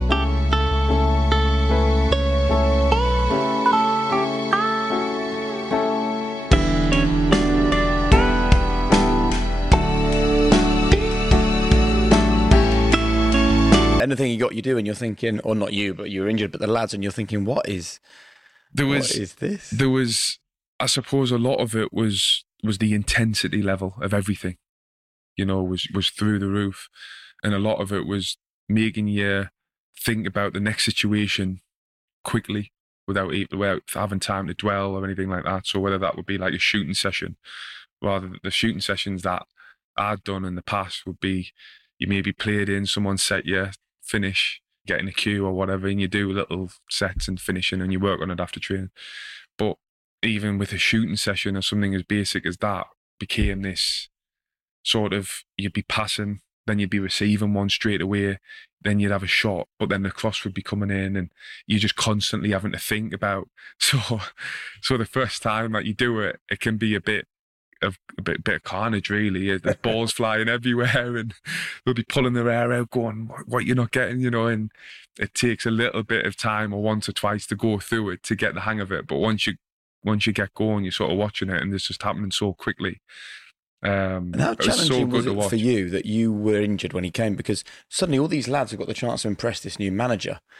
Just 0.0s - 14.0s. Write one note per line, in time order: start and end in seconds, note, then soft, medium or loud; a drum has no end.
0.00 0.12 B1 medium
0.00 0.10 B2 medium
0.00 0.13 B3 medium
0.00 0.13 D4 medium
0.00 0.19 D4 medium
0.00 0.13 F#4 medium
0.00 0.19 F#4 medium
0.00 0.11 B4 medium
0.00 0.13 B4 medium
0.00 0.14 C#5 medium
0.09 0.67 C#2 medium
0.09 1.27 C#3 medium
0.09 3.29 C#3 medium
0.09 0.86 A3 medium
0.09 0.87 C#4 medium
0.09 0.87 E4 medium
0.09 0.23 G4 medium
0.09 0.90 A4 medium
0.09 6.47 A4 medium
0.09 0.87 A4 medium
0.09 6.47 E5 medium
0.09 6.47 C#6 medium
0.50 2.50 A3 medium
0.50 1.31 A4 medium
0.71 0.90 C#2 medium
0.88 2.07 C#2 medium
0.88 1.66 A3 medium
0.88 1.66 C#4 medium
0.88 1.67 E4 medium
0.88 1.67 A4 medium
0.88 3.30 A4 medium
1.32 2.12 A4 medium
1.70 2.47 A3 medium
1.70 2.47 C#4 medium
1.70 2.47 E4 medium
1.70 2.47 B4 medium
2.10 2.48 C#2 medium
2.10 5.30 C#4 medium
2.10 2.92 C#5 medium
2.49 2.92 C#2 medium
2.49 3.26 A3 medium
2.49 3.69 A3 medium
2.49 3.27 C#4 medium
2.49 3.27 E4 medium
2.49 3.27 A4 medium
2.91 3.28 B1 medium
2.91 3.65 B4 medium
3.30 6.51 C#3 medium
3.30 4.47 C#3 medium
3.30 4.07 A3 medium
3.30 4.07 C#4 medium
3.30 4.07 E4 medium
3.30 4.08 G4 medium
3.30 4.09 A4 medium
3.66 3.72 B4 medium
3.71 5.69 A3 medium
3.71 4.13 A4 medium
4.10 4.87 A3 medium
4.10 4.87 C#4 medium
4.10 4.87 E4 medium
4.10 4.88 G4 medium
4.10 4.23 G4 medium
4.10 6.59 A4 medium
4.53 5.56 A4 medium
4.90 5.67 A3 medium
4.90 5.67 C#4 medium
4.90 5.68 E4 medium
4.90 5.68 F#4 medium
5.31 6.59 C#4 medium
5.56 6.08 G4 medium
5.71 6.59 A3 medium
5.71 6.47 A3 medium
5.71 6.47 C#4 medium
5.71 6.48 E4 medium
5.71 6.48 A4 medium
6.51 7.07 E1 loud
6.51 7.27 D3 medium
6.51 8.48 D3 medium
6.51 9.74 E3 medium
6.51 7.67 E3 medium
6.51 7.27 G3 medium
6.51 9.68 G3 medium
6.51 7.27 B3 medium
6.51 8.48 D4 loud
6.51 7.28 E4 medium
6.51 6.90 E4 medium
6.51 7.28 G4 medium
6.51 9.68 E5 medium
6.51 6.91 E5 loud
6.51 kick loud
6.51 crash loud
6.92 7.03 C#4 medium
6.92 7.03 C#5 medium
6.92 ride medium
7.11 7.67 E1 medium
7.30 8.07 G3 medium
7.30 8.07 B3 medium
7.30 8.11 B3 medium
7.30 8.08 D4 medium
7.30 7.71 D4 medium
7.30 7.70 D4 medium
7.30 8.08 E4 medium
7.30 8.08 F#4 medium
7.30 8.12 G4 medium
7.30 7.71 D5 loud
7.30 snare loud
7.30 ride medium
7.71 8.08 E1 loud
7.71 8.12 D4 medium
7.71 8.10 D4 medium
7.71 8.12 D5 loud
7.71 ride medium
8.11 8.87 E1 loud
8.11 8.87 G3 medium
8.11 8.87 B3 medium
8.11 8.51 B3 medium
8.11 9.28 B3 medium
8.11 8.88 D4 medium
8.11 8.92 D4 medium
8.11 8.88 E4 medium
8.11 8.92 G4 medium
8.11 8.88 A4 medium
8.11 9.28 B4 medium
8.11 kick loud
8.11 ride medium
8.52 8.91 B3 medium
8.52 kick medium
8.52 ride medium
8.90 9.28 D1 loud
8.90 9.31 E3 medium
8.90 9.67 G3 medium
8.90 9.67 B3 medium
8.90 9.80 B3 medium
8.90 9.67 D4 medium
8.90 9.31 D4 medium
8.90 9.68 E4 medium
8.90 9.31 E4 medium
8.90 9.80 G4 medium
8.90 9.68 A4 medium
8.90 snare loud
8.90 ride medium
9.30 9.68 E1 loud
9.30 10.52 D4 medium
9.30 snare soft
9.30 ride medium
9.71 10.28 D1 loud
9.71 12.59 D3 medium
9.71 11.29 D3 medium
9.71 10.88 D3 medium
9.71 10.48 F#3 medium
9.71 10.48 A3 medium
9.71 10.49 A3 medium
9.71 11.29 D4 loud
9.71 10.48 D4 medium
9.71 10.48 E4 medium
9.71 10.49 F#4 medium
9.71 10.48 A4 loud
9.71 12.48 D5 medium
9.71 12.49 F#5 medium
9.71 12.49 E6 medium
9.71 kick loud
9.71 ride medium
10.12 ride medium
10.31 10.87 D1 loud
10.51 11.27 F#3 medium
10.51 11.28 A3 medium
10.51 11.32 A3 medium
10.51 11.28 D4 medium
10.51 10.91 E4 medium
10.51 11.28 E4 medium
10.51 11.28 F#4 medium
10.51 11.32 F#4 medium
10.51 snare loud
10.51 ride medium
10.91 11.68 D1 loud
10.91 12.49 A3 medium
10.91 11.32 E4 medium
10.91 11.96 A4 loud
10.91 kick medium
10.91 ride medium
11.11 ride medium
11.31 12.07 F#3 medium
11.31 12.07 A3 medium
11.31 11.71 A3 medium
11.31 12.07 D4 medium
11.31 12.08 E4 medium
11.31 12.11 E4 medium
11.31 12.08 F#4 medium
11.31 12.11 F#4 medium
11.31 kick medium
11.31 ride medium
11.70 12.47 A1 medium
11.70 12.10 F#3 medium
11.70 12.11 A3 medium
11.70 12.10 F#4 medium
11.70 kick medium
11.70 ride medium
11.96 12.48 G4 loud
12.11 12.51 F#3 medium
12.11 13.70 A3 medium
12.11 12.50 A3 medium
12.11 12.52 D4 medium
12.11 14.00 E4 medium
12.11 12.51 E4 medium
12.11 12.60 F#4 medium
12.11 12.52 A4 loud
12.11 snare loud
12.11 ride medium
12.50 13.47 A1 loud
12.50 12.89 A2 medium
12.50 13.68 A2 medium
12.50 14.00 E3 medium
12.50 13.65 G3 loud
12.50 13.65 A3 medium
12.50 13.66 C#4 medium
12.50 14.00 E4 loud
12.50 13.66 E4 medium
12.50 13.66 G4 loud
12.50 14.00 A4 medium
12.50 14.00 A5 medium
12.50 14.00 C#6 medium
12.50 kick loud
12.50 crash medium
12.72 ride soft
12.91 14.00 A2 medium
12.91 13.30 E4 medium
12.91 13.34 E5 loud
12.91 ride medium
13.32 13.70 C#4 medium
13.32 13.74 C#5 medium
13.32 ride medium
13.50 14.00 A1 loud
13.70 14.00 G3 medium
13.70 14.00 A3 medium
13.70 14.00 D4 medium
13.70 14.00 E4 medium
13.70 14.00 F#4 medium
13.70 14.00 A4 medium
13.70 14.00 D5 medium
13.70 snare loud
13.70 ride medium